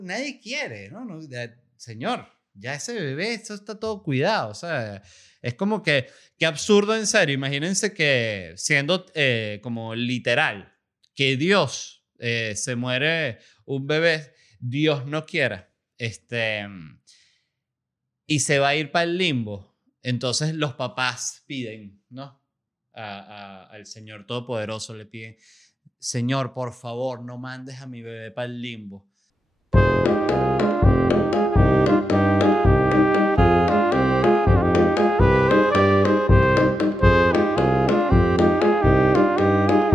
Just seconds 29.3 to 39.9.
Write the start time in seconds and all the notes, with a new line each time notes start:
29.74 F1 G#4 C5, davul low
30.05 G#3 D#4 F4 G4, davul high
30.28 C2 F4 G#4, davul high
30.60 G#3 D4 F4, davul high
30.71 davul high
30.82 F1 C4 G4, davul low
31.10 G#3 D#4 F4 G4, davul high
31.32 G#3 F4 G#4, davul high
31.49 F4 G#4
31.55 C2 D#4 G4, davul low
31.86 G3 D4 D#4 F4, davul high
32.10 G2 D#4 G4, davul high
32.41 G3 D#4 F4 G#4, davul high
32.52 davul high
32.65 C2 D#4 G4, davul low
32.92 G3 D#4, davul high
33.14 G3 D#4, davul high
33.37 F2 F4 G#4, davul low
33.68 G#3 D4 F4, davul high
33.92 C2 C4 G4, davul high
34.23 G#3 F4 G#4, davul high
34.35 davul high
34.46 F2 C4 G4, davul low
34.54 D4 F4
34.62 D#4 G4
34.75 G#3 F4, davul high
34.97 G#3 F4 G#4, davul high
35.19 C2 G4 B4, davul low
35.36 davul high
35.49 G3 D#4 G#4 C5, davul high
35.64 davul high
35.71 G2 G4 D5, davul high
35.91 davul high
36.04 G3 D#4 G#4 C5, davul high
36.17 davul high
36.29 C2 G4 C5, davul low
36.43 davul high
36.57 G3 D#4, davul high
36.79 G3 D#4, davul high
36.92 davul high
37.02 F2 G#4 C5, davul low
37.33 G#3 D#4 F4 G4, davul high
37.55 C2 F4 G#4, davul high
37.87 G#3 D4 F4, davul high
38.01 davul high
38.10 F2 C4 G4, davul low
38.38 G#3 D#4 F4 G4, davul high
38.61 G#3 F4 G#4, davul high
38.82 C2 D#4 G4, davul low
39.14 G3 D4 D#4 F4, davul high
39.37 G2 D#4 G4, davul high
39.66 G3 D#4 F4 G#4, davul high
39.82 davul high
39.89 D#4